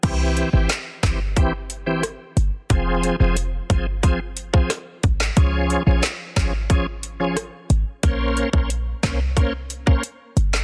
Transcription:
<<
  \new Staff \with { instrumentName = "Tonewheel organ" } { \time 4/4 \key c \phrygian \tempo 4 = 90 <e c' g'>8. <e c' g'>16 r8 <e c' g'>16 r16 <e c' g'>16 r8 <e c' g'>16 r4 | <f c' aes'>8. <f c' aes'>16 r8 <f c' aes'>16 r16 <f c' aes'>16 r8 <f c' aes'>16 r4 | <f des' aes'>8. <f des' aes'>16 r8 <f des' aes'>16 r16 <f des' aes'>16 r8 <f des' aes'>16 r4 | <bes des' c''>8. <bes des' c''>16 r8 <bes des' c''>16 r16 <bes des' c''>16 r8 <bes des' c''>16 r4 | }
  \new Staff \with { instrumentName = "808-style bass" } { \clef bass \time 4/4 \key c \phrygian c,8. aes,,16 r8 g,,4.~ g,,16 r16 g,,16 r16 | f,,8. f,,8. g,,4. r8 aes,,8 | des,8. bes,,16 r8 aes,,4.~ aes,,16 r16 aes,,16 r16 | bes,,8. bes,,8. c,4. r8 g,,8 | }
  \new DrumStaff \with { instrumentName = "Drums" } \drummode { \time 4/4 <cymc hh bd>8 hh8 <hc hh sn>8 <hc hh bd sn>8 <hh bd>8 hh8 <hh ss>8 hh8 | <hh bd>8 hh8 hh8 <hh bd>8 <hh bd>8 hh16 bd16 <hh ss sn>8 <hh bd>16 <hc sn>16 | <hh bd>8 hh8 <hc hh sn>8 <hc hh bd sn>8 <hh bd>8 hh8 <hh ss>8 hh8 | <hh bd>8 hh16 bd16 hh8 <hc hh bd sn>8 <hh bd>8 hh16 bd16 hh8 hh16 <hc sn>16 | }
>>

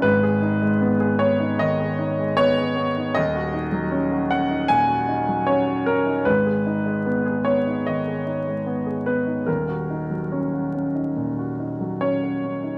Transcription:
\new Staff \with { instrumentName = "Grand piano" } { \time 4/4 \key dis \phrygian \tempo 4 = 76 << { b'4. cis''8 dis''4 cis''4 | dis''4. fis''8 gis''4 cis''8 ais'8 | b'4. cis''8 dis''4. b'8 | ais'2. cis''4 | } \\ { <gis,, gis,>16 gis'16 dis'16 gis16 b16 gis'16 b16 dis'16 dis16 gis'16 dis'16 gis16 b16 gis'16 b16 dis'16 | <dis,, dis,>16 fis'16 dis'16 fis16 cis'16 fis'16 cis'16 dis'16 ais,16 fis'16 dis'16 fis16 cis'16 fis'16 cis'16 dis'16 | <gis,, gis,>16 gis'16 dis'16 gis16 b16 gis'16 b16 dis'16 dis16 gis'16 dis'16 gis16 b16 gis'16 b16 dis'16 | <dis,, dis,>16 fis'16 dis'16 fis16 cis'16 fis'16 cis'16 dis'16 ais,16 fis'16 dis'16 fis16 cis'16 fis'16 cis'16 dis'16 | } >> }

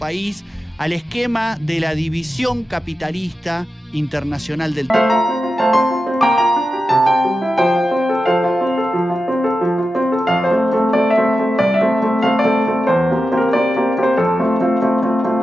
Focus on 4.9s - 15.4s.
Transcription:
\new Staff \with { instrumentName = "Grand piano" } { \time 4/4 \key f \major \tempo 4 = 92 << { <a' c'' f''>16 bes''8. <c'' f'' a''>16 c'''8. <g'' bes'' d'''>16 bes''8. a''16 g''8. | <c'' g''>4 <a' c'' f''>2~ <a' c'' f''>8 r8 | f''16 c''8. d''16 e''8. d''16 e''8. f''16 d''8. | c''8. bes'16 d''8. c''16 a'4. r8 | } \\ { a16 f'16 c'16 f'16 a16 c'16 f'16 c'16 bes16 f'16 d'16 g'16 c16 c'16 g16 e'16 | f16 f'16 c'16 a'16 f16 f'16 c'16 a'16 f16 f'16 c'16 a'16 f16 f'16 c'16 a'16 | \tuplet 3/2 { f,8 <a c' a'>8 <a c' a'>8 <a c' a'>8 <a c' a'>8 <a c' a'>8 c,8 <a c' a'>8 <a c' a'>8 <a c' a'>8 <a c' a'>8 <a c' a'>8 } | \tuplet 3/2 { e,8 <bes c' g'>8 <bes c' g'>8 <bes c' g'>8 <bes c' g'>8 <bes c' g'>8 f,8 <a c' f'>8 <a c' f'>8 <a c' f'>8 <a c' f'>8 <a c' f'>8 } | } >> }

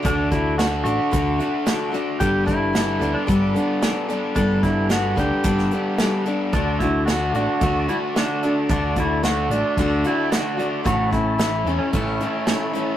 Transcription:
<<
  \new Staff \with { instrumentName = "Tonewheel organ" } { \time 4/4 \key d \major \tempo 4 = 111 << { r1 | r1 | r1 | <fis' d'' a''>1~ |
<fis' d'' a''>1 | <e' cis'' a''>1 | } \\ { r1 | r1 | r1 | a'1~ |
a'1~ | a'1 | } >> }
  \new Staff \with { instrumentName = "Pedal steel guitar" } { \time 4/4 \key d \major d'8 e'8 fis'8 fis'2 r8 | g'8 e'4~ e'16 d'16 d'4. r8 | d'8 e'8 fis'8 g'2 r8 | d'8 e'8 fis'8 fis'4 e'8 d'8. r16 |
d'8 e'8 fis'8 d'8 d'8 e'8 fis'8. r16 | fis'8 e'4~ e'16 cis'16 cis'4. r8 | }
  \new Staff \with { instrumentName = "Steel-string acoustic guitar" } { \time 4/4 \key d \major <d d' fis' a'>8 <d' fis' a'>8 <d d' fis' a'>8 <d' fis' a'>8 <d d' fis' a'>8 <d' fis' a'>8 <d d' fis' a'>8 <d' fis' a'>8 | <g b d' a'>8 <b d' a'>8 <g b d' a'>8 <b d' a'>8 <g b d' a'>8 <b d' a'>8 <g b d' a'>8 <b d' a'>8 | <g b d' a'>8 <b d' a'>8 <g b d' a'>8 <b d' a'>8 <g b d' a'>8 <b d' a'>8 <g b d' a'>8 <b d' a'>8 | <d a d' fis'>8 <a d' fis'>8 <d a d' fis'>8 <a d' fis'>8 <d a d' fis'>8 <a d' fis'>8 <d a d' fis'>8 <a d' fis'>8 |
<d a d' fis'>8 <a d' fis'>8 <d a d' fis'>8 <a d' fis'>8 <d a d' fis'>8 <a d' fis'>8 <d a d' fis'>8 <a d' fis'>8 | <a, e a cis' e'>8 <a cis' e'>8 <e a cis' e'>8 <a cis' e'>8 <a, e a cis' e'>8 <a cis' e'>8 <e a cis' e'>8 <a cis' e'>8 | }
  \new Staff \with { instrumentName = "Overdriven electric guitar" } { \time 4/4 \key d \major <d d' fis'>4 fis'8 d'8 d8 fis'8 d8 d'8 | g4 b8 d'8 g8 b8 g8 d'8 | g4 b8 d'8 g8 b8 g8 d'8 | d4 fis'8 d'8 d8 fis'8 d8 d'8 |
d4 fis'8 d'8 d8 fis'8 d8 d'8 | a,4 e'8 cis'8 a8 e'8 a8 cis'8 | }
  \new Staff \with { instrumentName = "Fingered electric bass" } { \clef bass \time 4/4 \key d \major d,4. a,,16 r16 d,8 r4. | g,,4. d,16 r16 g,,8 r4. | g,,4. d,16 r16 g,,8 r4. | d,4. a,,16 r16 d,8 r4. |
d,4. a,,16 r16 d,8 r4. | a,,4. e,16 r16 a,,8 r4. | }
  \new DrumStaff \with { instrumentName = "Drums" } \drummode { \time 4/4 <hh bd>8 <hh bd>8 <hh sn>8 hh8 <hh bd>8 hh8 <hh sn>8 hh8 | <hh bd>8 <hh bd>8 <hh sn>8 hh8 <hh bd>8 hh8 <hh sn>8 hh8 | <hh bd>8 <hh bd>8 <hh sn>8 <hh bd>8 <hh bd>16 sn16 hh8 <hh sn>8 hh8 | <hh bd>8 <hh bd>8 <hh sn>8 hh8 <hh bd>8 hh8 <hh sn>8 hh8 |
<hh bd>8 <hh bd>8 <hh sn>8 hh8 <hh bd>8 hh8 <hh sn>8 hh8 | <hh bd>8 <hh bd>8 <hh sn>8 hh8 <hh bd>8 hh8 <hh sn>8 hh8 | }
>>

